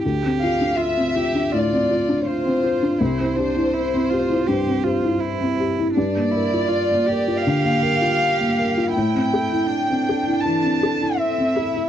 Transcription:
X:1
M:4/4
L:1/16
Q:1/4=81
K:Gdor
V:1 name="Violin section"
z2 f2 e4 d4 c4 | c12- c2 z2 | d8 f8 | g8 a4 e4 |]
V:2 name="Cello"
G4 F2 G2 F4 F4 | E2 D2 E2 F2 G2 F2 E4 | D2 E2 F2 G8- G2 | E4 D8 C2 E2 |]
V:3 name="Felt piano"
D,, C F D2 C F D A,, C F D2 C F D | C,, C G E2 C G E G,, C G E2 C G E | G,, B, B F2 B, B F D, B, B F2 B, B F | A,, C A E2 C A E E, C A E2 C A E |]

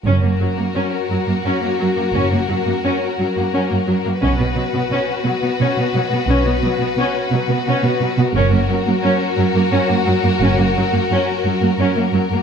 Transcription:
X:1
M:12/8
L:1/8
Q:3/8=116
K:F#
V:1 name="Violin section"
A12- | A12 | B12- | B12 |
A12- | A12 |]
V:2 name="Violin section"
F12- | F12 | F12- | F12 |
F12- | F12 |]
V:3 name="Viola section"
C A, F, A, C z F, A, C A, F, A, | C A, F, A, C z F, A, C A, F, A, | C B, F, B, C z F, B, C B, F, B, | C B, F, B, C z F, B, C B, F, B, |
C A, F, A, C z F, A, C A, F, A, | C A, F, A, C z F, A, C A, F, A, |]
V:4 name="Cello section" clef=bass
F,, F,, F,, F,, F,, z F,, F,, F,, F,, F,, F,, | F,, F,, F,, F,, F,, z F,, F,, F,, F,, F,, F,, | B,, B,, B,, B,, B,, z B,, B,, B,, B,, B,, B,, | B,, B,, B,, B,, B,, z B,, B,, B,, B,, B,, B,, |
F,, F,, F,, F,, F,, z F,, F,, F,, F,, F,, F,, | F,, F,, F,, F,, F,, z F,, F,, F,, F,, F,, F,, |]
V:5 name="Double bass section" clef=bass
F,,, z8 z3 | F,,, z8 z3 | B,,, z8 z3 | B,,, z8 z3 |
F,,, z8 z3 | F,,, z8 z3 |]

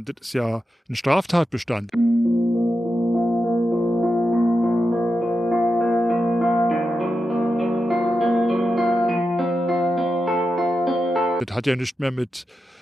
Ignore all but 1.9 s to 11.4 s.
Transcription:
X:1
M:4/4
L:1/8
Q:"Swing 16ths" 1/4=101
K:Eblyd
V:1 name="Clean electric guitar"
B,, F, B, F, F B, F, F | B,, F, B, F, F B, F, F | E, _G, B, G, F B, G, F | F, C F C A F C A |]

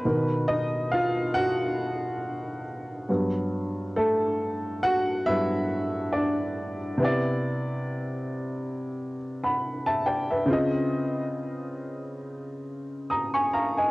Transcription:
X:1
M:4/4
L:1/16
Q:"Swing 16ths" 1/4=69
K:Clyd
V:1 name="Upright piano"
[B,B]2 [^D^d]2 [=F=f]2 [^F^f]6 z4 | z2 [A,A]4 [Ff]2 [Ee]4 [Dd]3 z | z8 z3 [fb]2 [ea] [dg] [Be]- | [Be] z8 z3 [_b_e'] [_a_d'] [=fb] [_ea] |]
V:2 name="Upright piano"
[B,,^D,^A]2 z12 [G,,F,B,]2- | [G,,F,B,]8 [G,,F,B,]2 z6 | [C,B,Ed]16 | [_D,C=F_e]12- [D,CFe]2 z2 |]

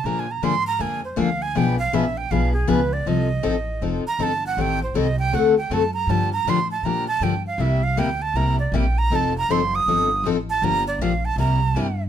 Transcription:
X:1
M:4/4
L:1/16
Q:"Swing" 1/4=159
K:Fmix
V:1 name="Flute"
(3b2 _a2 b2 c'2 b2 a2 c2 f2 a2 | g2 f2 =e2 g2 f2 ^G2 =B2 d2 | e8 z2 b2 a2 _g2 | g2 c2 e2 g2 ^f2 g2 a2 b2 |
a2 b2 c'2 a2 b2 a2 g2 f2 | =e2 f2 g2 a2 b2 d2 g2 b2 | a2 b2 c'2 e'6 z2 a2 | b2 d2 f2 a2 b6- b z |]
V:2 name="Steel-string acoustic guitar"
[D,F,B,D_A]2 z2 [D,F,B,DA] z3 [D,F,B,DA]2 z2 [D,F,B,DA] z3 | [=B,,F,=B,D^G=B]2 z2 [B,,F,B,DGB] z3 [B,,F,B,DGB]2 z2 [B,,F,B,DGB] z3 | [F,CEA]2 z2 [F,CEA] z3 [F,CEA]2 z2 [F,CEA] z3 | [E,G,CGA]2 z2 [E,G,CGA] z3 [D,A,C^FA]2 z2 [D,A,CFA] z3 |
[D,F,B,DG]2 z2 [D,F,B,DG] z3 [D,F,B,DG]2 z2 [D,F,B,DG] z3 | [C,G,B,=EG]2 z2 [C,G,B,EG] z3 [C,G,B,EG]2 z2 [C,G,B,EG] z3 | [F,CEA]2 z2 [F,CEA] z3 [F,CEA]2 z2 [F,CEA] z3 | [D,F,B,DG]2 z2 [D,F,B,DG] z3 [C,G,B,=EG]2 z2 [C,G,B,EG] z3 |]
V:3 name="Upright bass" clef=bass
B,,4 _A,,4 F,,4 D,,4 | =B,,,4 _B,,,4 =B,,,4 _D,,4 | C,,4 A,,,4 F,,,2 z2 G,,,4 | A,,,4 C,,4 D,,4 ^F,,4 |
G,,4 A,,4 B,,4 G,,4 | C,,4 D,,4 C,,4 B,,,4 | F,,,4 _G,,,4 =G,,,4 A,,,4 | G,,,4 B,,,4 C,,4 G,,4 |]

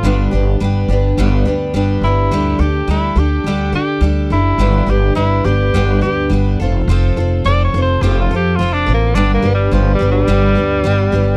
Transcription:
X:1
M:4/4
L:1/8
Q:1/4=105
K:Gmix
V:1 name="Tenor saxophone"
F z6 E- | E G E G2 G z E- | E G E G2 G z2 | z2 (3d ^c =c (3G F G (3F D _B, |
(3D _B, G, (3F, G, G,- G,4 |]
V:2 name="Twelve-string acoustic guitar"
[G,,D,G,B,DG] [G,B,DG] [G,B,DG] [G,B,DG] [G,,D,G,B,DG] [G,B,DG] [G,B,DG] [G,B,DG] | [D,G,DGA] [DGA] [G,DGA] [DGA] [D,G,DGA] [DGA] [G,DGA] [DGA] | [G,,D,G,B,DG] [G,B,DG] [G,B,DG] [G,B,DG] [G,,D,G,B,DG] [G,B,DG] [G,B,DG] [CFA] | [F,CFA] [CFA] [F,CFA] [CFA] [F,CFA] [CFA] [F,CFA] [CFA] |
[G,,D,G,B,DG] [G,B,DG] [G,B,DG] [G,B,DG] [G,,D,G,B,DG] [G,B,DG] [G,B,DG] [G,B,DG] |]
V:3 name="Upright bass" clef=bass
G,,, G,,, G,,, G,,, G,,, D,, G,,, G,,, | D,, D,, D,, D,, D,, D, D,, ^F,,, | G,,, G,,, G,,, G,,, G,,, D,, G,,, F,,, | F,,, F,,, F,,, F,,, F,,, F,, F,,, A,,, |
G,,, G,,, G,,, G,,, G,,, D,, G,,, G,,, |]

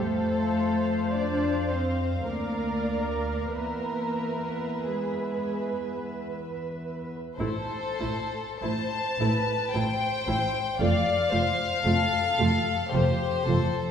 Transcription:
X:1
M:3/4
L:1/8
Q:1/4=53
K:Am
V:1 name="Violin section"
f6 | e6 | c2 a2 g2 | f4 c2 |]
V:2 name="Violin section"
A2 d c _B2 | _B2 ^G2 z2 | A2 c B c2 | d c A2 G A |]
V:3 name="Viola section"
c4 [_Bd]2 | B6 | [A,E] [A,E] [A,E] [A,E] [A,E] [A,E] | [A,F] [A,F] [A,F] [A,F] [A,F] [A,F] |]
V:4 name="Cello section" clef=bass
A,2 D C _B,2 | _B,2 ^G,2 z2 | A,, A,, A,, A,, A,, A,, | F,, F,, F,, F,, F,, F,, |]
V:5 name="Double bass section" clef=bass
F,,4 D,,2 | E,,6 | A,,, A,,, A,,, A,,, A,,, A,,, | F,,, F,,, F,,, F,,, F,,, F,,, |]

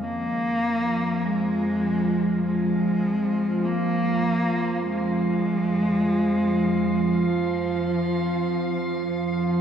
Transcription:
X:1
M:4/4
L:1/8
Q:1/4=50
K:Fm
V:1 name="Synth drone"
F8- | F8 |]
V:2 name="Cello" clef=bass
B,2 A,2 A,2 B,2 | A,4 F,3 F, |]
V:3 name="Synth drone" clef=bass
[F,,F,]8- | [F,,F,]8 |]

